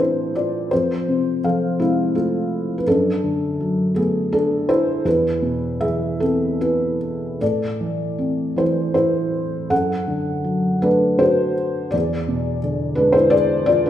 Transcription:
Already playing: A2 E3 A3 C4 D4 B4 C5
0.00 E4
0.35 F4 D5
0.71 F2 F4 C5
1.08 C3
1.44 F3 A4 F5
1.80 C3 G#3 E4
2.15 A3 F4
2.78 B4
2.87 F#2 D4 A4
3.24 D3
3.60 F#3
3.95 A3 B3 G#4
4.33 D4 A4
4.69 E4 C5
5.05 E2 E4 B4
5.42 B2
5.81 E3 G#4 E5
6.20 C4 A4
6.61 E4 B4
7.40 A2 A4 D5
7.81 E3
8.19 C4
8.56 E3 E4 C5
8.94 E4 C5
9.70 F#2 A4 F#5
10.08 D3
10.44 F#3
10.82 A3 D4 B4
11.19 F#4 C5
11.91 E2 G#4 D5
12.28 B2
12.63 D3
12.95 G#3 D4 B4
13.13 E4 C5
13.30 G#4 D5
13.66 F4 D5
13.86 B4

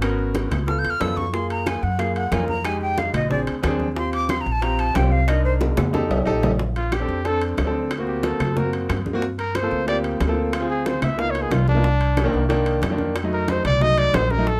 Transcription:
Already playing: G#1
0.01 B3 C#4 F#4 A#4, high bongo, high conga, high timbale, claves
0.19 high conga
0.35 high bongo, high conga, high timbale
0.51 C#2, high bongo, high conga, low conga, high timbale, claves
0.67 B3 F4 A4 F6, high bongo, high conga
0.79 G6
0.84 E2, high bongo, high conga, high timbale
0.90 F6
1.00 F#2 B3 F4 A4 E6, high bongo, low bongo, high conga, high timbale, low timbale, claves
1.17 C#6, high bongo, high conga
1.33 A#3 F4 G#4 C6, high bongo, high conga
1.50 A#5, high conga, high timbale
1.66 G#5, high bongo, high conga, high timbale, claves
1.83 F#2 F#5, high conga
1.99 A#3 F4 G#4 F5, high bongo, high conga, high timbale
2.15 F#5, high conga, high timbale
2.32 F2 A#3 F4 A#4 G#5, high bongo, low bongo, high conga, high timbale, low timbale, claves
2.48 A#5, high conga
2.64 G#3 D#4 G4 G#5, high bongo, high conga, high timbale, claves
2.81 G5, high conga
2.98 F5, high bongo, high conga, high timbale
3.14 A#1 D#5, high bongo, high conga, low conga, high timbale, claves
3.30 C4 D4 G#4 D5, high bongo, high conga, low conga
3.47 D2, high bongo, high conga, high timbale
3.63 D#2 C4 D4 G#4, high bongo, low bongo, high conga, high timbale, low timbale, claves
3.80 high bongo, high conga
3.95 C4 F4 G4 C6, high bongo, high conga
4.13 D6, high conga, high timbale
4.29 C6, high bongo, high conga, high timbale, claves
4.41 A#5
4.46 A#1, high conga
4.52 A5
4.61 C4 F4 G4 A#5, high bongo, high conga, high timbale
4.79 A5, high conga, high timbale
4.94 C2 C4 F4 G4 G5, high bongo, low bongo, high conga, high timbale, low timbale, claves
5.12 F5
5.28 D4 D#4 A#4 D#5, high bongo, high conga, high timbale, claves
5.45 C5, high conga
5.61 high bongo, high conga, high timbale
5.77 F2, high bongo, high conga, low conga, high timbale, claves
5.93 D#4 G4 A4, high bongo, high conga, high timbale
6.10 C2, low timbale
6.25 A#1 D#4 G4 A4, claves
6.43 low bongo, low conga, low timbale
6.59 high bongo, high conga
6.76 F4, high conga, high timbale
6.92 G4, high bongo, high conga, high timbale, claves
7.00 C4 D4 A4
7.08 F2, high conga
7.24 C4 D4 A4, high bongo, high conga, high timbale
7.41 high conga, high timbale
7.57 D2, high bongo, low bongo, high conga, high timbale, low timbale, claves
7.66 C4 D4 A4
7.91 high bongo, high conga, high timbale, claves
7.98 A#3 C4 F#4
8.07 G4, high conga
8.23 A4, high bongo, high conga, high timbale
8.40 F#2, high bongo, high conga, low conga, high timbale, claves
8.56 A#3 C4 F#4 A#4, high bongo, high conga, low conga
8.73 high bongo, high conga, high timbale
8.89 G2, high bongo, low bongo, high conga, high timbale, claves
9.06 high bongo, high conga
9.13 A#3 C4 F#4
9.22 high bongo, high conga
9.39 A#4, high conga, high timbale
9.55 C5, high bongo, high conga, high timbale, claves
9.62 A#3 C4 F4 A4
9.71 D2, high conga
9.87 A#3 C4 F4 G4 D5, high bongo, high conga, high timbale
10.04 high conga, high timbale
10.20 D2, high bongo, low bongo, high conga, high timbale, claves
10.27 A#3 C4 F4 A4
10.53 F4, high bongo, high conga, high timbale, claves
10.60 C4 F4 G#4
10.70 G#4, high conga
10.86 C5, high bongo, high conga, high timbale
11.02 C#2 E5, high bongo, high conga, low conga, high timbale, claves
11.18 A#3 B3 D#4 F4 F5, high bongo, high conga
11.30 C#5
11.35 high bongo, high conga, high timbale
11.42 G#4
11.51 C2 F4, high bongo, low bongo, high conga, high timbale, low timbale, claves
11.68 D4, high bongo, high conga
11.75 A#3 B3 D#4 F4
11.84 high bongo, high conga
12.01 high conga, high timbale
12.17 high bongo, high conga, high timbale, claves
12.24 D#3 A#3 D4
12.33 C2, high conga
12.49 D#3 A#3 D4, high bongo, high conga, high timbale
12.66 high conga, high timbale
12.82 F2, high bongo, low bongo, high conga, high timbale, low timbale, claves
12.90 D#3 A#3 D4
12.98 high conga
13.15 high bongo, high conga, high timbale, claves
13.23 F#3 A3 D#4
13.32 A#4, high conga
13.48 C5, high bongo, high conga, high timbale
13.65 C2 D5, high bongo, high conga, low conga, high timbale, claves
13.80 F#3 A3 D#4 D#5, high bongo, high conga
13.97 D5, high bongo, high conga, high timbale
14.13 A#1 C5, high bongo, low bongo, high conga, high timbale, low timbale, claves
14.30 A#4, high bongo, high conga
14.37 F#3 A3 D#4
14.47 A4, high bongo, high conga

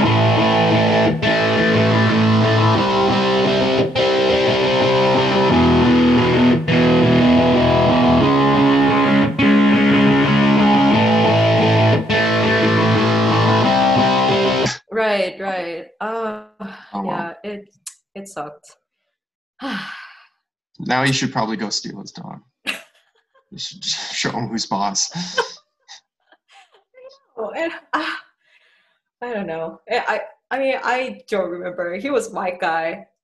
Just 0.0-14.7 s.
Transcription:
0.03 A2 E3 A3
0.37 A2 E3 A3
0.72 A2 E3 A3
0.89 E3 A3
1.06 muted distorted electric guitar stroke
1.23 E3 A3
1.57 E3 A3
1.74 A2 E3 A3
1.91 E3 A3
2.07 A2 E3 A3
2.42 A2 E3 A3
2.59 E3 A3
2.76 C3 G3 C4
3.10 C3 G3 C4
3.45 C3 G3 C4
3.61 G3 C4
3.79 muted distorted electric guitar stroke
3.96 G3 C4
4.30 G3 C4
4.47 C3 G3 C4
4.64 G3 C4
4.80 C3 G3 C4
5.15 C3 G3 C4
5.32 G3 C4
5.49 E2 B2 E3
5.83 E2 B2 E3
6.17 E2 B2 E3
6.35 B2 E3
6.52 muted distorted electric guitar stroke
6.68 B2 E3
7.02 B2 E3
7.19 E2 B2 E3
7.36 B2 E3
7.53 E2 B2 E3
7.87 E2 B2 E3
8.03 B2 E3
8.20 C#3 G#3 C#4
8.54 C#3 G#3 C#4
8.88 C#3 G#3 C#4
9.05 G#3 C#4
9.23 muted distorted electric guitar stroke
9.39 G#3 C#4
9.73 G#3 C#4
9.90 C#3 G#3 C#4
10.07 G#3 C#4
10.24 C#3 G#3 C#4
10.57 C#3 G#3 C#4
10.74 G#3 C#4
10.91 A2 E3 A3
11.25 A2 E3 A3
11.59 A2 E3 A3
11.76 E3 A3
11.93 muted distorted electric guitar stroke
12.10 E3 A3
12.44 E3 A3
12.61 A2 E3 A3
12.78 E3 A3
12.95 A2 E3 A3
13.28 A2 E3 A3
13.45 E3 A3
13.62 C3 G3 C4
13.96 C3 G3 C4
14.30 C3 G3 C4
14.46 G3 C4

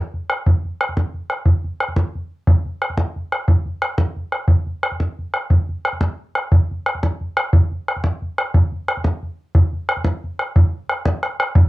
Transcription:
0.14 bodhran
0.30 bodhran
0.46 bodhran
0.65 bodhran
0.81 bodhran
0.89 bodhran
0.97 bodhran
1.14 bodhran
1.30 bodhran
1.46 bodhran
1.64 bodhran
1.80 bodhran
1.88 bodhran
1.96 bodhran
2.15 bodhran
2.47 bodhran
2.65 bodhran
2.82 bodhran
2.90 bodhran
2.97 bodhran
3.16 bodhran
3.32 bodhran
3.48 bodhran
3.66 bodhran
3.82 bodhran
3.98 bodhran
4.16 bodhran
4.32 bodhran
4.48 bodhran
4.66 bodhran
4.83 bodhran
4.92 bodhran
5.00 bodhran
5.19 bodhran
5.34 bodhran
5.50 bodhran
5.69 bodhran
5.85 bodhran
5.93 bodhran
6.01 bodhran
6.35 bodhran
6.52 bodhran
6.71 bodhran
6.86 bodhran
6.95 bodhran
7.03 bodhran
7.21 bodhran
7.37 bodhran
7.53 bodhran
7.72 bodhran
7.88 bodhran
7.96 bodhran
8.04 bodhran
8.22 bodhran
8.38 bodhran
8.54 bodhran
8.72 bodhran
8.88 bodhran
8.97 bodhran
9.04 bodhran
9.23 bodhran
9.55 bodhran
9.73 bodhran
9.89 bodhran
9.97 bodhran
10.04 bodhran
10.24 bodhran
10.39 bodhran
10.56 bodhran
10.89 bodhran
11.05 bodhran
11.23 bodhran
11.40 bodhran
11.55 bodhran

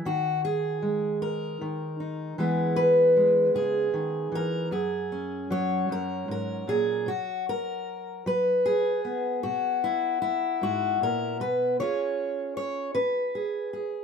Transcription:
0.05 D#3 F#4
0.45 G#4
0.82 G#3
1.22 A#4
1.61 D#3
2.00 D#4
2.38 E3 G#3 B3 G#4
2.76 B4
3.17 G#3
3.55 C#3 G#4
3.94 D#3
4.32 E3 A#4
4.71 F#2 G#4
5.12 C#4
5.51 F#3 C#5
5.89 F#2 A#4
6.28 G#2 A#4
6.68 A#2 G#4
7.06 B2 F#4
7.49 A#4
8.26 F#3 B4
8.66 G#4
9.05 B3
9.43 B2 F#4
9.84 E4
10.22 E4
10.62 G#2 F#4
11.01 A#2 A#4
11.40 B2 B4
11.80 C#3 C#4 F4 G#4 C#5
12.57 C#5
12.95 C#4 B4
13.35 G#4
13.73 G#4

